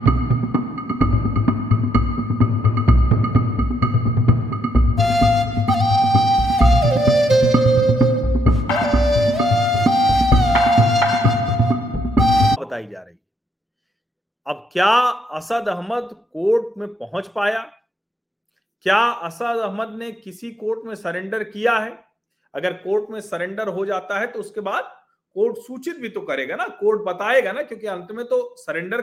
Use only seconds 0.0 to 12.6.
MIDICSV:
0, 0, Header, 1, 4, 480
1, 0, Start_track
1, 0, Tempo, 467654
1, 1035, Time_signature, 4, 2, 24, 8
1, 6312, Tempo, 463320
1, 12955, End_track
2, 0, Start_track
2, 0, Title_t, "Dizi"
2, 0, Program_c, 0, 73
2, 5109, Note_on_c, 0, 77, 77
2, 5556, Note_off_c, 0, 77, 0
2, 5832, Note_on_c, 0, 79, 73
2, 5893, Note_on_c, 0, 77, 69
2, 5908, Note_off_c, 0, 79, 0
2, 5961, Note_on_c, 0, 79, 82
2, 5977, Note_off_c, 0, 77, 0
2, 6770, Note_on_c, 0, 77, 79
2, 6785, Note_off_c, 0, 79, 0
2, 7010, Note_on_c, 0, 74, 69
2, 7025, Note_off_c, 0, 77, 0
2, 7101, Note_on_c, 0, 72, 62
2, 7116, Note_off_c, 0, 74, 0
2, 7159, Note_on_c, 0, 74, 79
2, 7175, Note_off_c, 0, 72, 0
2, 7493, Note_off_c, 0, 74, 0
2, 7499, Note_on_c, 0, 72, 64
2, 8427, Note_off_c, 0, 72, 0
2, 8950, Note_on_c, 0, 74, 63
2, 9019, Note_on_c, 0, 77, 59
2, 9034, Note_off_c, 0, 74, 0
2, 9097, Note_on_c, 0, 74, 76
2, 9113, Note_off_c, 0, 77, 0
2, 9671, Note_on_c, 0, 77, 76
2, 9686, Note_off_c, 0, 74, 0
2, 10164, Note_on_c, 0, 79, 86
2, 10180, Note_off_c, 0, 77, 0
2, 10636, Note_on_c, 0, 77, 78
2, 10652, Note_off_c, 0, 79, 0
2, 12074, Note_off_c, 0, 77, 0
2, 12570, Note_on_c, 0, 79, 86
2, 12955, Note_off_c, 0, 79, 0
2, 12955, End_track
3, 0, Start_track
3, 0, Title_t, "Taiko and cinematic ensemble drums"
3, 67, Note_on_c, 9, 47, 98
3, 68, Note_on_c, 9, 41, 59
3, 80, Note_on_c, 9, 48, 78
3, 170, Note_off_c, 9, 47, 0
3, 171, Note_off_c, 9, 41, 0
3, 183, Note_off_c, 9, 48, 0
3, 310, Note_on_c, 9, 47, 94
3, 321, Note_on_c, 9, 48, 52
3, 413, Note_off_c, 9, 47, 0
3, 424, Note_off_c, 9, 48, 0
3, 441, Note_on_c, 9, 48, 53
3, 544, Note_off_c, 9, 48, 0
3, 559, Note_on_c, 9, 48, 85
3, 662, Note_off_c, 9, 48, 0
3, 922, Note_on_c, 9, 48, 60
3, 1025, Note_off_c, 9, 48, 0
3, 1037, Note_on_c, 9, 41, 100
3, 1038, Note_on_c, 9, 48, 75
3, 1139, Note_off_c, 9, 41, 0
3, 1140, Note_off_c, 9, 48, 0
3, 1154, Note_on_c, 9, 45, 96
3, 1256, Note_off_c, 9, 45, 0
3, 1282, Note_on_c, 9, 48, 54
3, 1384, Note_off_c, 9, 48, 0
3, 1395, Note_on_c, 9, 45, 91
3, 1396, Note_on_c, 9, 48, 55
3, 1498, Note_off_c, 9, 45, 0
3, 1498, Note_off_c, 9, 48, 0
3, 1518, Note_on_c, 9, 48, 78
3, 1621, Note_off_c, 9, 48, 0
3, 1752, Note_on_c, 9, 45, 98
3, 1758, Note_on_c, 9, 48, 51
3, 1855, Note_off_c, 9, 45, 0
3, 1860, Note_off_c, 9, 48, 0
3, 1881, Note_on_c, 9, 48, 51
3, 1984, Note_off_c, 9, 48, 0
3, 1996, Note_on_c, 9, 48, 72
3, 1997, Note_on_c, 9, 45, 90
3, 1998, Note_on_c, 9, 41, 56
3, 2099, Note_off_c, 9, 48, 0
3, 2100, Note_off_c, 9, 45, 0
3, 2101, Note_off_c, 9, 41, 0
3, 2235, Note_on_c, 9, 48, 56
3, 2338, Note_off_c, 9, 48, 0
3, 2354, Note_on_c, 9, 45, 60
3, 2359, Note_on_c, 9, 48, 55
3, 2456, Note_off_c, 9, 45, 0
3, 2462, Note_off_c, 9, 48, 0
3, 2472, Note_on_c, 9, 45, 105
3, 2480, Note_on_c, 9, 48, 68
3, 2575, Note_off_c, 9, 45, 0
3, 2582, Note_off_c, 9, 48, 0
3, 2712, Note_on_c, 9, 45, 110
3, 2815, Note_off_c, 9, 45, 0
3, 2843, Note_on_c, 9, 48, 51
3, 2946, Note_off_c, 9, 48, 0
3, 2953, Note_on_c, 9, 45, 103
3, 2955, Note_on_c, 9, 47, 86
3, 2960, Note_on_c, 9, 41, 97
3, 2962, Note_on_c, 9, 48, 71
3, 3056, Note_off_c, 9, 45, 0
3, 3057, Note_off_c, 9, 47, 0
3, 3062, Note_off_c, 9, 41, 0
3, 3065, Note_off_c, 9, 48, 0
3, 3193, Note_on_c, 9, 47, 101
3, 3196, Note_on_c, 9, 48, 50
3, 3197, Note_on_c, 9, 45, 103
3, 3296, Note_off_c, 9, 47, 0
3, 3299, Note_off_c, 9, 45, 0
3, 3299, Note_off_c, 9, 48, 0
3, 3319, Note_on_c, 9, 48, 45
3, 3421, Note_off_c, 9, 48, 0
3, 3435, Note_on_c, 9, 45, 103
3, 3437, Note_on_c, 9, 47, 86
3, 3446, Note_on_c, 9, 48, 67
3, 3538, Note_off_c, 9, 45, 0
3, 3540, Note_off_c, 9, 47, 0
3, 3549, Note_off_c, 9, 48, 0
3, 3681, Note_on_c, 9, 41, 61
3, 3685, Note_on_c, 9, 48, 52
3, 3783, Note_off_c, 9, 41, 0
3, 3788, Note_off_c, 9, 48, 0
3, 3801, Note_on_c, 9, 48, 48
3, 3904, Note_off_c, 9, 48, 0
3, 3918, Note_on_c, 9, 45, 68
3, 3920, Note_on_c, 9, 47, 73
3, 3927, Note_on_c, 9, 48, 63
3, 4020, Note_off_c, 9, 45, 0
3, 4023, Note_off_c, 9, 47, 0
3, 4030, Note_off_c, 9, 48, 0
3, 4040, Note_on_c, 9, 45, 73
3, 4043, Note_on_c, 9, 47, 70
3, 4142, Note_off_c, 9, 45, 0
3, 4145, Note_off_c, 9, 47, 0
3, 4161, Note_on_c, 9, 48, 51
3, 4163, Note_on_c, 9, 45, 68
3, 4167, Note_on_c, 9, 47, 65
3, 4263, Note_off_c, 9, 48, 0
3, 4265, Note_off_c, 9, 45, 0
3, 4270, Note_off_c, 9, 47, 0
3, 4277, Note_on_c, 9, 48, 43
3, 4281, Note_on_c, 9, 47, 75
3, 4285, Note_on_c, 9, 45, 66
3, 4380, Note_off_c, 9, 48, 0
3, 4383, Note_off_c, 9, 47, 0
3, 4388, Note_off_c, 9, 45, 0
3, 4394, Note_on_c, 9, 48, 65
3, 4398, Note_on_c, 9, 45, 97
3, 4399, Note_on_c, 9, 47, 100
3, 4496, Note_off_c, 9, 48, 0
3, 4501, Note_off_c, 9, 45, 0
3, 4502, Note_off_c, 9, 47, 0
3, 4639, Note_on_c, 9, 48, 42
3, 4741, Note_off_c, 9, 48, 0
3, 4760, Note_on_c, 9, 48, 53
3, 4862, Note_off_c, 9, 48, 0
3, 4873, Note_on_c, 9, 41, 88
3, 4873, Note_on_c, 9, 45, 57
3, 4875, Note_on_c, 9, 48, 53
3, 4975, Note_off_c, 9, 41, 0
3, 4976, Note_off_c, 9, 45, 0
3, 4977, Note_off_c, 9, 48, 0
3, 4995, Note_on_c, 9, 45, 57
3, 5098, Note_off_c, 9, 45, 0
3, 5109, Note_on_c, 9, 45, 96
3, 5113, Note_on_c, 9, 48, 38
3, 5211, Note_off_c, 9, 45, 0
3, 5216, Note_off_c, 9, 48, 0
3, 5234, Note_on_c, 9, 48, 40
3, 5336, Note_off_c, 9, 48, 0
3, 5351, Note_on_c, 9, 41, 63
3, 5351, Note_on_c, 9, 45, 85
3, 5351, Note_on_c, 9, 48, 59
3, 5453, Note_off_c, 9, 45, 0
3, 5453, Note_off_c, 9, 48, 0
3, 5454, Note_off_c, 9, 41, 0
3, 5593, Note_on_c, 9, 45, 59
3, 5696, Note_off_c, 9, 45, 0
3, 5714, Note_on_c, 9, 45, 59
3, 5716, Note_on_c, 9, 48, 39
3, 5817, Note_off_c, 9, 45, 0
3, 5819, Note_off_c, 9, 48, 0
3, 5829, Note_on_c, 9, 48, 53
3, 5834, Note_on_c, 9, 45, 58
3, 5932, Note_off_c, 9, 48, 0
3, 5936, Note_off_c, 9, 45, 0
3, 5949, Note_on_c, 9, 45, 61
3, 6051, Note_off_c, 9, 45, 0
3, 6059, Note_on_c, 9, 45, 62
3, 6162, Note_off_c, 9, 45, 0
3, 6184, Note_on_c, 9, 45, 55
3, 6195, Note_on_c, 9, 48, 40
3, 6287, Note_off_c, 9, 45, 0
3, 6297, Note_off_c, 9, 48, 0
3, 6299, Note_on_c, 9, 45, 89
3, 6310, Note_on_c, 9, 48, 60
3, 6402, Note_off_c, 9, 45, 0
3, 6414, Note_off_c, 9, 48, 0
3, 6549, Note_on_c, 9, 41, 69
3, 6653, Note_off_c, 9, 41, 0
3, 6674, Note_on_c, 9, 48, 44
3, 6778, Note_off_c, 9, 48, 0
3, 6787, Note_on_c, 9, 48, 53
3, 6789, Note_on_c, 9, 41, 94
3, 6793, Note_on_c, 9, 47, 62
3, 6891, Note_off_c, 9, 48, 0
3, 6892, Note_off_c, 9, 41, 0
3, 6896, Note_off_c, 9, 47, 0
3, 6915, Note_on_c, 9, 47, 61
3, 7019, Note_off_c, 9, 47, 0
3, 7028, Note_on_c, 9, 48, 38
3, 7034, Note_on_c, 9, 47, 82
3, 7131, Note_off_c, 9, 48, 0
3, 7137, Note_off_c, 9, 47, 0
3, 7147, Note_on_c, 9, 48, 48
3, 7250, Note_off_c, 9, 48, 0
3, 7268, Note_on_c, 9, 47, 90
3, 7268, Note_on_c, 9, 48, 62
3, 7371, Note_off_c, 9, 48, 0
3, 7372, Note_off_c, 9, 47, 0
3, 7512, Note_on_c, 9, 47, 57
3, 7615, Note_off_c, 9, 47, 0
3, 7630, Note_on_c, 9, 47, 60
3, 7633, Note_on_c, 9, 48, 50
3, 7733, Note_off_c, 9, 47, 0
3, 7737, Note_off_c, 9, 48, 0
3, 7752, Note_on_c, 9, 47, 61
3, 7755, Note_on_c, 9, 48, 68
3, 7855, Note_off_c, 9, 47, 0
3, 7858, Note_off_c, 9, 48, 0
3, 7873, Note_on_c, 9, 47, 67
3, 7976, Note_off_c, 9, 47, 0
3, 7992, Note_on_c, 9, 47, 58
3, 8095, Note_off_c, 9, 47, 0
3, 8115, Note_on_c, 9, 47, 68
3, 8116, Note_on_c, 9, 48, 52
3, 8219, Note_off_c, 9, 47, 0
3, 8219, Note_off_c, 9, 48, 0
3, 8235, Note_on_c, 9, 47, 89
3, 8236, Note_on_c, 9, 48, 75
3, 8339, Note_off_c, 9, 47, 0
3, 8340, Note_off_c, 9, 48, 0
3, 8467, Note_on_c, 9, 41, 68
3, 8571, Note_off_c, 9, 41, 0
3, 8591, Note_on_c, 9, 48, 57
3, 8695, Note_off_c, 9, 48, 0
3, 8709, Note_on_c, 9, 45, 90
3, 8711, Note_on_c, 9, 41, 103
3, 8714, Note_on_c, 9, 48, 75
3, 8813, Note_off_c, 9, 45, 0
3, 8814, Note_off_c, 9, 41, 0
3, 8818, Note_off_c, 9, 48, 0
3, 8948, Note_on_c, 9, 37, 77
3, 8952, Note_on_c, 9, 48, 46
3, 9052, Note_off_c, 9, 37, 0
3, 9055, Note_off_c, 9, 48, 0
3, 9073, Note_on_c, 9, 48, 51
3, 9177, Note_off_c, 9, 48, 0
3, 9195, Note_on_c, 9, 41, 72
3, 9196, Note_on_c, 9, 48, 70
3, 9299, Note_off_c, 9, 41, 0
3, 9299, Note_off_c, 9, 48, 0
3, 9426, Note_on_c, 9, 45, 83
3, 9529, Note_off_c, 9, 45, 0
3, 9554, Note_on_c, 9, 48, 48
3, 9658, Note_off_c, 9, 48, 0
3, 9677, Note_on_c, 9, 48, 65
3, 9780, Note_off_c, 9, 48, 0
3, 9789, Note_on_c, 9, 45, 89
3, 9893, Note_off_c, 9, 45, 0
3, 10033, Note_on_c, 9, 45, 80
3, 10045, Note_on_c, 9, 48, 42
3, 10137, Note_off_c, 9, 45, 0
3, 10148, Note_off_c, 9, 48, 0
3, 10156, Note_on_c, 9, 48, 71
3, 10260, Note_off_c, 9, 48, 0
3, 10392, Note_on_c, 9, 41, 77
3, 10496, Note_off_c, 9, 41, 0
3, 10517, Note_on_c, 9, 48, 46
3, 10620, Note_off_c, 9, 48, 0
3, 10631, Note_on_c, 9, 41, 114
3, 10631, Note_on_c, 9, 45, 95
3, 10631, Note_on_c, 9, 47, 93
3, 10635, Note_on_c, 9, 48, 59
3, 10735, Note_off_c, 9, 41, 0
3, 10735, Note_off_c, 9, 45, 0
3, 10735, Note_off_c, 9, 47, 0
3, 10738, Note_off_c, 9, 48, 0
3, 10871, Note_on_c, 9, 37, 72
3, 10871, Note_on_c, 9, 48, 38
3, 10873, Note_off_c, 9, 37, 0
3, 10873, Note_on_c, 9, 37, 73
3, 10975, Note_off_c, 9, 48, 0
3, 10977, Note_off_c, 9, 37, 0
3, 10989, Note_on_c, 9, 48, 49
3, 11093, Note_off_c, 9, 48, 0
3, 11106, Note_on_c, 9, 48, 66
3, 11112, Note_on_c, 9, 47, 84
3, 11117, Note_on_c, 9, 45, 96
3, 11209, Note_off_c, 9, 48, 0
3, 11216, Note_off_c, 9, 47, 0
3, 11221, Note_off_c, 9, 45, 0
3, 11354, Note_on_c, 9, 37, 69
3, 11356, Note_off_c, 9, 37, 0
3, 11356, Note_on_c, 9, 37, 69
3, 11459, Note_off_c, 9, 37, 0
3, 11471, Note_on_c, 9, 48, 45
3, 11574, Note_off_c, 9, 48, 0
3, 11589, Note_on_c, 9, 48, 59
3, 11594, Note_on_c, 9, 47, 85
3, 11601, Note_on_c, 9, 45, 85
3, 11692, Note_off_c, 9, 48, 0
3, 11698, Note_off_c, 9, 47, 0
3, 11705, Note_off_c, 9, 45, 0
3, 11837, Note_on_c, 9, 47, 64
3, 11839, Note_on_c, 9, 45, 65
3, 11940, Note_off_c, 9, 47, 0
3, 11943, Note_off_c, 9, 45, 0
3, 11952, Note_on_c, 9, 45, 59
3, 11952, Note_on_c, 9, 47, 71
3, 11953, Note_on_c, 9, 48, 48
3, 12056, Note_off_c, 9, 45, 0
3, 12056, Note_off_c, 9, 47, 0
3, 12056, Note_off_c, 9, 48, 0
3, 12066, Note_on_c, 9, 48, 69
3, 12170, Note_off_c, 9, 48, 0
3, 12312, Note_on_c, 9, 41, 78
3, 12416, Note_off_c, 9, 41, 0
3, 12422, Note_on_c, 9, 48, 49
3, 12526, Note_off_c, 9, 48, 0
3, 12549, Note_on_c, 9, 48, 70
3, 12550, Note_on_c, 9, 45, 65
3, 12552, Note_on_c, 9, 41, 104
3, 12653, Note_off_c, 9, 45, 0
3, 12653, Note_off_c, 9, 48, 0
3, 12655, Note_off_c, 9, 41, 0
3, 12672, Note_on_c, 9, 45, 62
3, 12776, Note_off_c, 9, 45, 0
3, 12785, Note_on_c, 9, 48, 41
3, 12794, Note_on_c, 9, 45, 93
3, 12888, Note_off_c, 9, 48, 0
3, 12898, Note_off_c, 9, 45, 0
3, 12910, Note_on_c, 9, 48, 51
3, 12955, Note_off_c, 9, 48, 0
3, 12955, End_track
4, 0, Start_track
4, 0, Title_t, "Drums"
4, 75, Note_on_c, 9, 76, 59
4, 178, Note_off_c, 9, 76, 0
4, 558, Note_on_c, 9, 76, 41
4, 661, Note_off_c, 9, 76, 0
4, 798, Note_on_c, 9, 76, 39
4, 900, Note_off_c, 9, 76, 0
4, 918, Note_on_c, 9, 76, 44
4, 1021, Note_off_c, 9, 76, 0
4, 1038, Note_on_c, 9, 76, 51
4, 1141, Note_off_c, 9, 76, 0
4, 1393, Note_on_c, 9, 76, 41
4, 1496, Note_off_c, 9, 76, 0
4, 1519, Note_on_c, 9, 76, 44
4, 1622, Note_off_c, 9, 76, 0
4, 1756, Note_on_c, 9, 76, 42
4, 1858, Note_off_c, 9, 76, 0
4, 1997, Note_on_c, 9, 76, 56
4, 2099, Note_off_c, 9, 76, 0
4, 2476, Note_on_c, 9, 76, 45
4, 2579, Note_off_c, 9, 76, 0
4, 2720, Note_on_c, 9, 76, 39
4, 2822, Note_off_c, 9, 76, 0
4, 2844, Note_on_c, 9, 76, 46
4, 2946, Note_off_c, 9, 76, 0
4, 2961, Note_on_c, 9, 76, 57
4, 3064, Note_off_c, 9, 76, 0
4, 3326, Note_on_c, 9, 76, 46
4, 3429, Note_off_c, 9, 76, 0
4, 3446, Note_on_c, 9, 76, 43
4, 3549, Note_off_c, 9, 76, 0
4, 3685, Note_on_c, 9, 76, 44
4, 3788, Note_off_c, 9, 76, 0
4, 3925, Note_on_c, 9, 76, 55
4, 4027, Note_off_c, 9, 76, 0
4, 4400, Note_on_c, 9, 76, 42
4, 4502, Note_off_c, 9, 76, 0
4, 4644, Note_on_c, 9, 76, 41
4, 4746, Note_off_c, 9, 76, 0
4, 4762, Note_on_c, 9, 76, 46
4, 4865, Note_off_c, 9, 76, 0
4, 4881, Note_on_c, 9, 76, 37
4, 4983, Note_off_c, 9, 76, 0
4, 5361, Note_on_c, 9, 76, 36
4, 5464, Note_off_c, 9, 76, 0
4, 5834, Note_on_c, 9, 76, 49
4, 5936, Note_off_c, 9, 76, 0
4, 6314, Note_on_c, 9, 76, 36
4, 6417, Note_off_c, 9, 76, 0
4, 6791, Note_on_c, 9, 76, 49
4, 6895, Note_off_c, 9, 76, 0
4, 7269, Note_on_c, 9, 76, 40
4, 7372, Note_off_c, 9, 76, 0
4, 7753, Note_on_c, 9, 76, 50
4, 7857, Note_off_c, 9, 76, 0
4, 8236, Note_on_c, 9, 76, 34
4, 8340, Note_off_c, 9, 76, 0
4, 8710, Note_on_c, 9, 76, 39
4, 8813, Note_off_c, 9, 76, 0
4, 9197, Note_on_c, 9, 76, 39
4, 9300, Note_off_c, 9, 76, 0
4, 9672, Note_on_c, 9, 76, 45
4, 9776, Note_off_c, 9, 76, 0
4, 10155, Note_on_c, 9, 76, 31
4, 10258, Note_off_c, 9, 76, 0
4, 10633, Note_on_c, 9, 76, 44
4, 10736, Note_off_c, 9, 76, 0
4, 11114, Note_on_c, 9, 76, 34
4, 11218, Note_off_c, 9, 76, 0
4, 11594, Note_on_c, 9, 76, 45
4, 11697, Note_off_c, 9, 76, 0
4, 11833, Note_on_c, 9, 76, 28
4, 11936, Note_off_c, 9, 76, 0
4, 12078, Note_on_c, 9, 76, 32
4, 12181, Note_off_c, 9, 76, 0
4, 12556, Note_on_c, 9, 76, 45
4, 12659, Note_off_c, 9, 76, 0
4, 12955, End_track
0, 0, End_of_file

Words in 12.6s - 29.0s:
बताई जा रही है। अब क्या असद अहमद कोर्ट में पहुँच पाया? क्या असद अहमद ने किसी कोर्ट में सरेंडर किया है? अगर कोर्ट में सरेंडर हो जाता है तो उसके बाद कोर्ट सूचित भी तो करेगा ना, कोर्ट बताएगा ना, क्योंकि अंत में तो सरेंडर